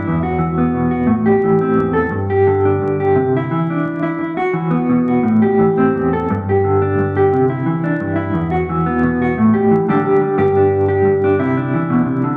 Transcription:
\new Staff \with { instrumentName = "Clean electric guitar" } { \time 12/8 \key g \major \tempo 4. = 117 << { e'8 fis'4 b4 fis'8 r8 g'4 c'4 a'8 | r8 g'4 d'4 g'8 r8 e'4 d'4 e'8~ | e'8 fis'4 b4 fis'8 r8 g'4 c'4 a'8 | r8 g'4 d'4 g'8 r8 e'4 d'4 e'8~ |
e'8 fis'4 b4 fis'8 r8 g'4 <g d' g'>8 g'4 | g'8 d'4 g'4 d'8 e'8 d'2~ d'8 | } \\ { e,4 e4 b,4 a,4 e4 e,4 | g,4 d4 g,4 c4 e2 | r4 e4 b,4 a,4 e4 e,4 | g,4 d4 g,4 c4 e4 g,4 |
e,4 e4 b,4 a,4 e8 d4 g8 | g,2 g,4 c4 e8 b,8 c8 d8 | } >> }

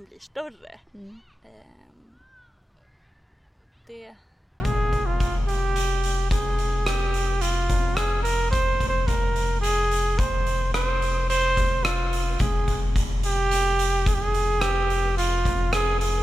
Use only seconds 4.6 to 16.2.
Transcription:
<<
  \new Staff \with { instrumentName = "Trumpet" } { \time 7/4 \key f \minor \tempo 4 = 108 aes'8. f'8. g'4. aes'4 g'4 f'4 aes'8 bes'8 | \tuplet 3/2 { c''4 c''8 } bes'4 aes'4 c''4 c''4 c''4 f'4 | aes'8. r8. g'4. aes'32 g'32 aes'8. g'4 f'4 aes'8 aes'8 | }
  \new Staff \with { instrumentName = "Analog synth bass" } { \clef bass \time 7/4 \key f \minor f,,1.~ f,,4~ | f,,1.~ f,,4 | f,,1.~ f,,4 | }
  \new DrumStaff \with { instrumentName = "Drums" } \drummode { \time 7/4 <hh bd>8 <hh bd>8 <hh bd>8 hh8 hh8 hh8 <hh bd>8 hh8 <hh ss>8 hh8 hh8 <hh bd>8 <hh ss>8 hh8 | <hh bd>8 <hh bd>8 <hh bd>8 hh8 hh8 hh8 <hh bd>8 hh8 <hh ss>8 hh8 hh8 <hh bd>8 <hh ss>8 hh8 | <hh bd>8 <hh bd>8 <hh bd>8 hh8 hh8 hh8 <hh bd>8 hh8 <hh ss>8 hh8 hh8 <hh bd>8 <hh ss>8 hh8 | }
>>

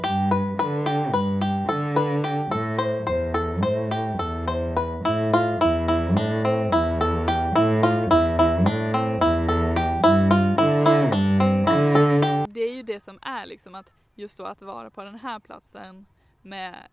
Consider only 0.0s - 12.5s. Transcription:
<<
  \new Staff \with { instrumentName = "Five-string banjo" } { \time 9/8 \key a \minor \tempo 4. = 72 g'8 b'8 b'8 g'8 b'8 g'8 a'8 b'8 g'8 | a'8 c''8 c''8 a'8 c''8 g'8 a'8 c''8 b'8 | e'8 f'8 e'8 e'8 d'8 c'8 e'8 a'8 g'8 | e'8 f'8 e'8 e'8 d'8 c'8 e'8 a'8 g'8 |
e'8 f'8 e'8 e'8 d'8 c'8 e'8 a'8 g'8 | }
  \new Staff \with { instrumentName = "Cello" } { \clef bass \time 9/8 \key a \minor g,4 d4 g,4 d4. | a,4 e,4 a,4 e,4. | a,4 e,4 a,4 e,4. | a,4 e,4 a,4 e,4. |
g,4 d4 g,4 d4. | }
>>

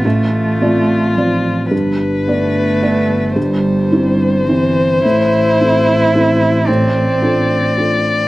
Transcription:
<<
  \new Staff \with { instrumentName = "Violin" } { \time 3/4 \key f \lydian \tempo 4 = 109 f'2. | b'2. | c''2.~ | c''2. |
d''2. | }
  \new Staff \with { instrumentName = "Felt piano" } { \time 3/4 \key f \lydian a,,4 <c' f' d''>4 <c' f' d''>4 | g,4 <b d' d''>4 <b d' d''>4 | g,4 <c' e' c''>4 <c' e' c''>4 | a,4 <c' e' a'>4 <c' e' a'>4 |
a,4 <d' f' a'>4 <d' f' a'>4 | }
  \new Staff \with { instrumentName = "Cello" } { \time 3/4 \key f \lydian a2 f4 | r4 a2 | g2 e4 | e'2. |
c'2. | }
  \new Staff \with { instrumentName = "Double bass" } { \clef bass \time 3/4 \key f \lydian a,,2. | g,,2.~ | g,,2. | a,,2.~ |
a,,2. | }
>>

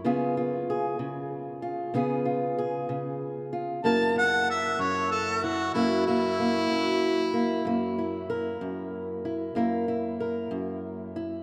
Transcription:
<<
  \new Staff \with { instrumentName = "Harmonica" } { \time 12/8 \key fis \mixolydian \tempo 4. = 63 r1. | a''8 fis''8 e''8 cis''8 a'8 fis'8 e'8 e'2~ e'8~ | e'8 r1 r4. | }
  \new Staff \with { instrumentName = "Steel-string acoustic guitar" } { \time 12/8 \key fis \mixolydian << { <b eis' gis'>8 eis'8 gis'4. eis'8 <b eis' gis'>8 eis'8 gis'4. eis'8 | <ais e' ais'>8 e'2 e'8 ais8 ais8 ais4. ais8 | ais8 e'8 ais'4. e'8 <ais e' ais'>8 e'8 ais'4. e'8 | } \\ { cis4. cis4. cis4. cis4. | fis,4. fis,4. fis,4. fis,4. | fis,4. fis,4. fis,4. fis,4. | } >> }
>>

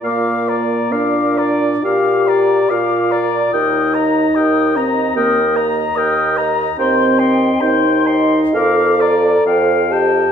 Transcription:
<<
  \new Staff \with { instrumentName = "Flute" } { \time 4/4 \key bes \major \tempo 4 = 71 d'''8 bes''8 d'''8 bes''8 d'''8 bes''8 d'''8 bes''8 | ees'''8 bes''8 ees'''8 bes''8 ees'''8 bes''8 ees'''8 bes''8 | c'''8 g''8 c'''8 g''8 d'''8 bes''8 g''8 a''8 | }
  \new Staff \with { instrumentName = "Oboe" } { \time 4/4 \key bes \major f''8 d''8 f''8 d''8 f''8 d''8 f''8 d''8 | g''8 bes''8 g''8 bes''8 g''8 bes''8 g''8 bes''8 | g''8 c'''8 g''8 c'''8 f''8 d''8 f''8 g''8 | }
  \new Staff \with { instrumentName = "Clarinet" } { \time 4/4 \key bes \major bes'8 d''8 bes'8 d''8 bes'8 d''8 bes'8 d''8 | bes'8 ees''8 bes'8 ees''8 bes'8 ees''8 bes'8 ees''8 | c''8 ees''8 c''8 ees''8 bes'8 d''8 c''8 ees''8 | }
  \new Staff \with { instrumentName = "French horn" } { \time 4/4 \key bes \major bes4 d'4 g'4 f'4 | ees'4. c'8 bes4. r8 | c'4 ees'4 a'4. g'8 | }
  \new Staff \with { instrumentName = "Bassoon" } { \clef bass \time 4/4 \key bes \major bes,4 bes,4 bes,4 bes,4 | ees,4 ees,4 ees,4 ees,4 | ees,4 ees,4 f,4 f,4 | }
>>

